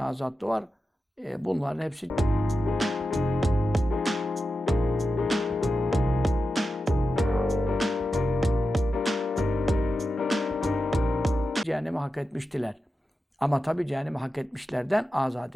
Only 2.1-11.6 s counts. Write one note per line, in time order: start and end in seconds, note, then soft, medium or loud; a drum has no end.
2.17 2.73 G#1 loud
2.17 2.63 F3 loud
2.17 2.63 G#3 medium
2.17 2.63 C4 medium
2.17 2.64 D#4 medium
2.17 2.64 G#4 loud
2.17 kick loud
2.17 closed hi-hat loud
2.50 shaker medium
2.66 3.08 F3 medium
2.66 3.08 G#3 medium
2.66 3.08 C4 medium
2.66 3.08 D#4 medium
2.66 3.09 G#4 loud
2.81 snare loud
2.81 clap medium
2.81 closed hi-hat medium
3.00 muted upright bass stroke soft
3.10 3.39 F1 medium
3.10 3.85 F3 loud
3.10 3.85 G#3 medium
3.10 3.85 C4 medium
3.10 3.85 D#4 medium
3.10 3.86 G#4 loud
3.10 closed hi-hat medium
3.10 shaker medium
3.43 3.70 G#1 loud
3.43 kick loud
3.43 closed hi-hat medium
3.75 kick loud
3.75 closed hi-hat medium
3.75 shaker medium
3.90 4.62 F3 medium
3.90 4.62 G#3 medium
3.90 4.62 C4 medium
3.90 4.62 D#4 medium
3.90 4.63 G#4 loud
4.06 snare loud
4.06 clap medium
4.06 closed hi-hat medium
4.37 shaker soft
4.66 5.23 A#1 loud
4.66 5.12 F3 loud
4.66 5.13 G#3 medium
4.66 5.13 A#3 medium
4.66 5.13 D#4 medium
4.66 5.14 G#4 loud
4.66 kick loud
4.66 closed hi-hat loud
5.00 shaker medium
5.17 5.58 F3 medium
5.17 5.58 G#3 medium
5.17 5.59 A#3 medium
5.17 5.59 D#4 loud
5.17 5.59 G#4 loud
5.31 snare loud
5.31 clap medium
5.31 closed hi-hat medium
5.50 muted upright bass stroke soft
5.61 5.89 A#1 medium
5.61 5.90 F3 loud
5.61 5.90 G#3 medium
5.61 5.91 A#3 medium
5.61 5.91 D#4 medium
5.61 5.92 G#4 loud
5.61 closed hi-hat medium
5.61 shaker medium
5.91 6.20 C2 medium
5.91 6.80 F3 loud
5.91 6.80 G#3 medium
5.91 6.80 A#3 medium
5.91 6.81 D#4 medium
5.91 6.81 G#4 loud
5.91 kick loud
5.91 closed hi-hat medium
6.25 kick loud
6.25 closed hi-hat medium
6.25 shaker medium
6.56 snare loud
6.56 clap medium
6.56 closed hi-hat medium
6.87 7.14 F1 medium
6.87 7.17 F3 medium
6.87 7.17 G#3 medium
6.87 7.15 A#3 medium
6.87 7.17 D#4 medium
6.87 7.18 G#4 medium
6.87 kick loud
6.87 shaker soft
7.16 7.73 G1 loud
7.16 7.62 G3 loud
7.16 7.63 A#3 medium
7.16 7.63 D4 medium
7.16 7.63 F4 medium
7.16 7.63 A#4 loud
7.16 kick loud
7.16 closed hi-hat loud
7.50 shaker medium
7.67 8.08 G3 loud
7.67 8.08 A#3 medium
7.67 8.09 D4 medium
7.67 8.09 F4 medium
7.67 8.09 A#4 medium
7.81 snare loud
7.81 clap loud
7.81 closed hi-hat medium
8.00 muted upright bass stroke soft
8.13 8.39 F1 medium
8.13 8.86 G3 medium
8.13 8.86 A#3 medium
8.13 8.86 D4 medium
8.13 8.87 F4 loud
8.13 8.87 A#4 loud
8.13 closed hi-hat medium
8.13 shaker medium
8.43 8.70 A#1 loud
8.43 kick loud
8.43 closed hi-hat medium
8.75 kick loud
8.75 closed hi-hat medium
8.75 shaker medium
8.93 9.34 G3 loud
8.93 9.37 A#3 medium
8.93 9.35 D4 medium
8.93 9.38 F4 medium
8.93 9.36 A#4 loud
9.06 snare loud
9.06 clap medium
9.06 closed hi-hat medium
9.35 9.92 G1 loud
9.35 9.65 G3 medium
9.35 9.65 C4 medium
9.35 9.66 D4 medium
9.35 9.66 D#4 medium
9.35 9.66 A#4 loud
9.35 shaker soft
9.68 10.13 G3 loud
9.68 10.13 C4 medium
9.68 10.14 D4 medium
9.68 10.14 D#4 medium
9.68 10.14 A#4 loud
9.68 kick loud
9.68 closed hi-hat loud
10.00 shaker medium
10.17 10.58 G3 loud
10.17 10.59 C4 medium
10.17 10.59 D4 medium
10.17 10.59 D#4 medium
10.17 10.60 A#4 loud
10.31 snare loud
10.31 clap loud
10.31 closed hi-hat medium
10.50 muted upright bass stroke soft
10.61 10.89 G1 medium
10.61 10.91 G3 loud
10.61 10.91 C4 loud
10.61 10.91 D4 medium
10.61 10.91 D#4 medium
10.61 10.92 A#4 loud
10.61 closed hi-hat medium
10.61 shaker medium
10.93 11.20 A#1 loud
10.93 11.63 G3 medium
10.93 11.63 C4 medium
10.93 11.63 D4 medium
10.93 11.63 D#4 medium
10.93 11.63 A#4 loud
10.93 kick loud
10.93 closed hi-hat medium
11.25 kick loud
11.25 closed hi-hat medium
11.25 shaker medium
11.56 snare loud
11.56 clap medium
11.56 closed hi-hat medium